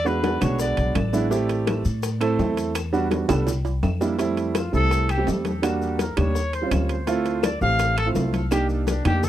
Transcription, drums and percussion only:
0.05 high bongo, high conga, maracas
0.24 high bongo, high conga, high timbale, maracas
0.41 high conga, low conga, high timbale, claves, maracas
0.59 high bongo, high conga, maracas
0.77 high bongo, high conga, high timbale, maracas
0.95 high bongo, low bongo, high conga, high timbale, low timbale, claves, maracas
1.13 high bongo, high conga, maracas
1.31 high bongo, high conga, maracas
1.49 high bongo, high conga, high timbale, maracas
1.67 high bongo, high conga, high timbale, claves, maracas
1.85 high conga, maracas
2.03 high bongo, high conga, high timbale, maracas
2.21 high bongo, high conga, high timbale, claves, maracas
2.39 high bongo, low bongo, high conga, low timbale, maracas
2.57 high bongo, high timbale, maracas
2.75 high bongo, high conga, high timbale, claves, maracas
2.93 high bongo, high conga, maracas
3.11 high bongo, high conga, high timbale, maracas
3.29 high bongo, high conga, low conga, high timbale, claves, maracas
3.47 high conga, low conga, high timbale, maracas
3.65 high conga, high timbale, maracas
3.83 high conga, low timbale, claves, maracas
4.01 low bongo, low timbale, maracas
4.19 high bongo, high conga, high timbale, maracas
4.37 high bongo, high conga, high timbale, maracas
4.55 high bongo, high conga, high timbale, claves, maracas
4.74 maracas
4.91 high bongo, high conga, high timbale, maracas
5.09 high bongo, high conga, high timbale, claves, maracas
5.27 high bongo, low bongo, high conga, low timbale, maracas
5.45 high bongo, high conga, high timbale, maracas
5.63 high bongo, high conga, high timbale, claves, maracas
5.81 high bongo, high conga, maracas
5.99 high bongo, high conga, high timbale, maracas
6.17 high conga, low conga, high timbale, claves, maracas
6.35 high bongo, maracas
6.53 high bongo, high conga, high timbale, maracas
6.71 high bongo, low bongo, high conga, high timbale, low timbale, claves, maracas
6.89 high bongo, high timbale, maracas
7.07 high bongo, high conga, high timbale, maracas
7.25 high bongo, high conga, high timbale, maracas
7.43 high bongo, high conga, high timbale, claves, maracas
7.62 maracas
7.79 high bongo, high conga, high timbale, maracas
7.97 high bongo, high conga, high timbale, claves, maracas
8.15 high bongo, low bongo, high conga, low timbale, maracas
8.33 high bongo, high conga, high timbale, maracas
8.51 high bongo, high conga, high timbale, claves, maracas
8.69 high bongo, high conga, maracas
8.87 high bongo, high conga, high timbale, maracas
9.05 high conga, low conga, high timbale, claves, maracas
9.23 high bongo, high conga, low conga, maracas

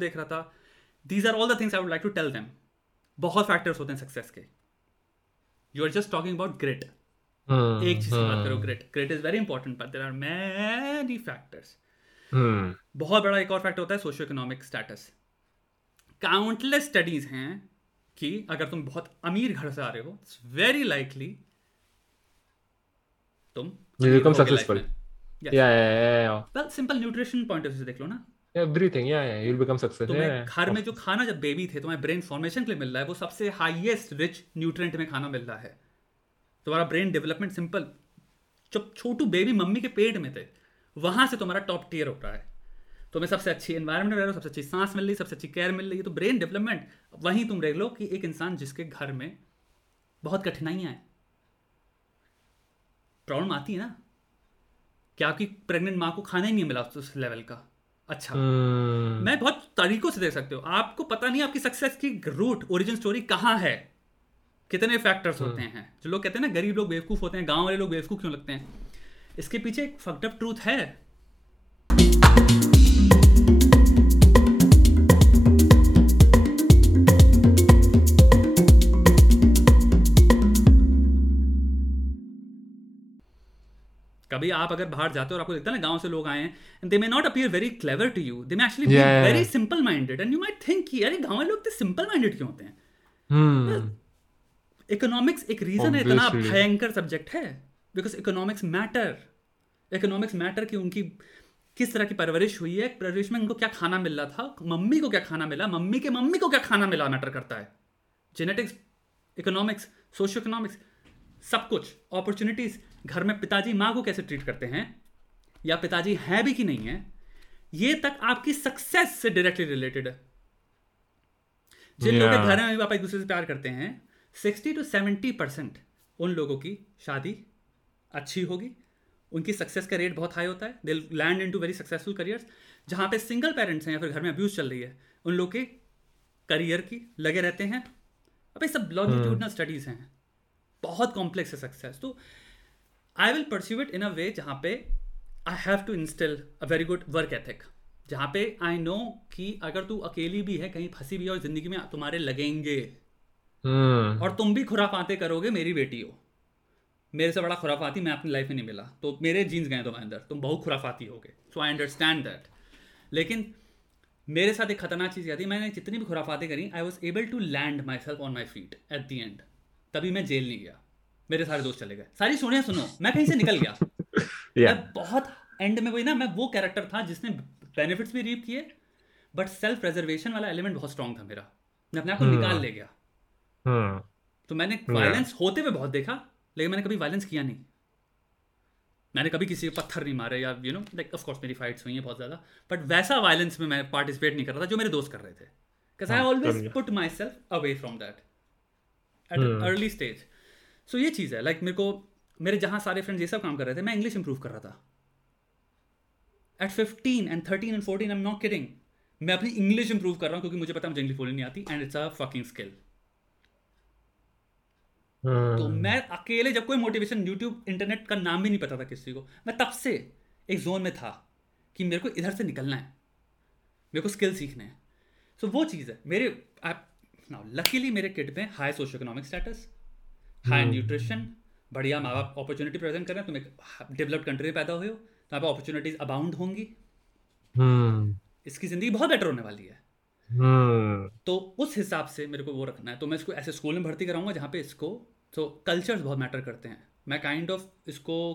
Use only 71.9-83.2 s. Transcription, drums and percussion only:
71.98 open hi-hat, muted conga, high conga, low conga
72.12 closed hi-hat, shaker
72.24 kick, clap, closed hi-hat, mid tom, shaker
72.36 cross-stick, closed hi-hat, high conga, shaker
72.47 mid tom, open hi-hat, muted conga, high conga
72.62 closed hi-hat, shaker
72.73 kick, closed hi-hat, crash, shaker
72.85 closed hi-hat, muted conga, shaker
73.11 cross-stick, low conga, shaker
73.23 kick, closed hi-hat, muted conga, shaker
73.36 high conga, shaker
73.48 high conga
73.61 closed hi-hat, muted conga, shaker
73.73 kick, cross-stick, closed hi-hat, high conga, shaker
73.86 shaker
73.96 muted conga, high conga
74.11 shaker
74.22 kick, closed hi-hat, low conga, shaker
74.35 cross-stick, closed hi-hat, high conga, shaker
74.47 muted conga
74.60 closed hi-hat, low conga, shaker
74.72 kick, closed hi-hat, shaker
74.85 closed hi-hat, muted conga, shaker
75.09 cross-stick, low conga, shaker
75.21 kick, closed hi-hat, muted conga, shaker
75.34 high conga, shaker
75.45 high conga
75.59 closed hi-hat, muted conga, shaker
75.70 kick, cross-stick, closed hi-hat, high conga, shaker
75.84 shaker
75.95 muted conga, high conga, low conga
76.09 shaker
76.20 kick, closed hi-hat, shaker
76.34 cross-stick, closed hi-hat, high conga, shaker
76.46 muted conga
76.58 closed hi-hat, shaker
76.70 kick, closed hi-hat, shaker
76.83 closed hi-hat, muted conga, shaker
77.07 cross-stick, low conga, shaker
77.19 kick, closed hi-hat, muted conga, shaker
77.33 high conga, shaker
77.44 high conga
77.57 closed hi-hat, muted conga, shaker
77.69 kick, cross-stick, closed hi-hat, high conga, shaker
77.83 shaker
77.94 muted conga, high conga
78.07 shaker
78.19 kick, closed hi-hat, low conga, shaker
78.32 cross-stick, closed hi-hat, high conga, shaker
78.44 muted conga
78.57 closed hi-hat, low conga, shaker
78.68 kick, closed hi-hat, shaker
78.82 closed hi-hat, muted conga, shaker
79.06 cross-stick, closed hi-hat, low conga, shaker
79.17 kick, closed hi-hat, muted conga, shaker
79.30 closed hi-hat, high conga, shaker
79.42 high conga
79.55 closed hi-hat, muted conga, shaker
79.67 kick, cross-stick, closed hi-hat, high conga, shaker
79.81 shaker
79.92 muted conga, high conga, low conga
80.06 closed hi-hat, shaker
80.17 kick, closed hi-hat, shaker
80.30 cross-stick, closed hi-hat, high conga, shaker
80.42 muted conga
80.55 closed hi-hat, shaker
80.67 kick

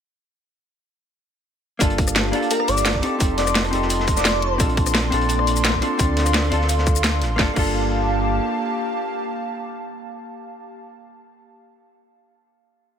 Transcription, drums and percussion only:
1.80 kick, closed hi-hat, shaker
1.90 closed hi-hat
1.98 kick, closed hi-hat
2.08 cross-stick, shaker
2.16 snare, closed hi-hat
2.25 cross-stick
2.33 closed hi-hat
2.43 closed hi-hat
2.51 closed hi-hat, shaker
2.60 cross-stick
2.68 closed hi-hat, shaker
2.77 closed hi-hat, shaker
2.85 snare, closed hi-hat, shaker
2.95 kick
3.02 closed hi-hat
3.20 kick, closed hi-hat, shaker
3.38 snare, closed hi-hat
3.47 cross-stick, closed hi-hat, shaker
3.55 snare, closed hi-hat
3.64 cross-stick, closed hi-hat
3.73 closed hi-hat
3.82 snare
3.90 closed hi-hat, shaker
4.00 snare
4.08 kick, closed hi-hat, shaker
4.17 snare, shaker
4.25 snare, closed hi-hat, shaker
4.42 closed hi-hat
4.60 kick, closed hi-hat, shaker
4.69 closed hi-hat
4.77 kick, closed hi-hat
4.86 cross-stick, shaker
4.94 snare, closed hi-hat
5.04 cross-stick
5.12 closed hi-hat
5.21 closed hi-hat
5.29 closed hi-hat, shaker
5.39 cross-stick
5.47 closed hi-hat, shaker
5.56 closed hi-hat, shaker
5.65 snare, closed hi-hat, shaker
5.74 kick
5.82 closed hi-hat
5.99 kick, closed hi-hat, shaker
6.17 snare, closed hi-hat
6.26 cross-stick, closed hi-hat, shaker
6.33 snare, closed hi-hat
6.44 cross-stick, closed hi-hat
6.52 closed hi-hat
6.61 snare
6.69 closed hi-hat, shaker
6.78 snare
6.87 kick, closed hi-hat, shaker
6.96 shaker
7.04 snare, closed hi-hat, shaker
7.22 snare, closed hi-hat
7.39 kick, snare
7.56 kick, crash

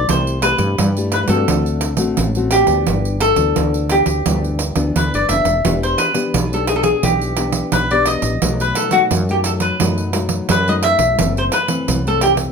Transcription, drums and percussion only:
0.09 pandeiro
0.27 pandeiro
0.42 pandeiro
0.58 pandeiro
0.78 pandeiro
0.97 pandeiro
1.12 pandeiro
1.28 pandeiro
1.48 pandeiro
1.66 pandeiro
1.81 pandeiro
1.97 pandeiro
2.17 pandeiro
2.35 pandeiro
2.51 pandeiro
2.67 pandeiro
2.87 pandeiro
3.05 pandeiro
3.20 pandeiro
3.36 pandeiro
3.56 pandeiro
3.74 pandeiro
3.90 pandeiro
4.06 pandeiro
4.26 pandeiro
4.44 pandeiro
4.59 pandeiro
4.76 pandeiro
4.96 pandeiro
5.14 pandeiro
5.29 pandeiro
5.45 pandeiro
5.65 pandeiro
5.83 pandeiro
5.98 pandeiro
6.14 pandeiro
6.34 pandeiro
6.53 pandeiro
6.67 pandeiro
6.84 pandeiro
7.03 pandeiro
7.21 pandeiro
7.37 pandeiro
7.52 pandeiro
7.72 pandeiro
7.91 pandeiro
8.06 pandeiro
8.22 pandeiro
8.42 pandeiro
8.60 pandeiro
8.75 pandeiro
8.91 pandeiro
9.11 pandeiro
9.29 pandeiro
9.44 pandeiro
9.60 pandeiro
9.80 pandeiro
9.98 pandeiro
10.13 pandeiro
10.29 pandeiro
10.49 pandeiro
10.68 pandeiro
10.83 pandeiro
10.99 pandeiro
11.19 pandeiro
11.37 pandeiro
11.52 pandeiro
11.68 pandeiro
11.88 pandeiro
12.07 pandeiro
12.21 pandeiro
12.37 pandeiro

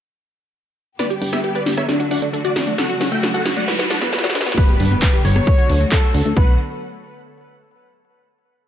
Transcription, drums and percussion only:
0.99 snare, closed hi-hat
1.10 closed hi-hat
1.22 open hi-hat
1.33 cross-stick, snare, closed hi-hat
1.44 closed hi-hat
1.55 closed hi-hat
1.66 snare, open hi-hat
1.78 cross-stick, closed hi-hat
1.89 snare, closed hi-hat
2.00 closed hi-hat
2.11 open hi-hat
2.22 closed hi-hat
2.34 closed hi-hat
2.45 closed hi-hat
2.56 snare, open hi-hat
2.67 closed hi-hat
2.78 snare, closed hi-hat
2.90 closed hi-hat
3.01 snare, open hi-hat
3.12 closed hi-hat
3.23 snare, closed hi-hat
3.34 closed hi-hat
3.46 snare, open hi-hat
3.57 closed hi-hat
3.68 snare, closed hi-hat
3.79 snare, closed hi-hat
3.90 snare, open hi-hat
4.02 snare, closed hi-hat
4.13 snare, closed hi-hat
4.18 snare
4.24 snare, closed hi-hat
4.30 snare
4.35 snare, open hi-hat
4.41 snare
4.46 snare, closed hi-hat
4.52 snare
4.58 kick, closed hi-hat
4.69 closed hi-hat
4.80 open hi-hat
4.91 closed hi-hat
5.02 kick, clap, closed hi-hat
5.14 closed hi-hat
5.25 cross-stick, open hi-hat
5.36 cross-stick, closed hi-hat
5.47 kick, closed hi-hat
5.58 closed hi-hat
5.70 open hi-hat
5.81 closed hi-hat
5.92 kick, clap, closed hi-hat
6.03 closed hi-hat
6.14 open hi-hat
6.26 closed hi-hat
6.37 kick

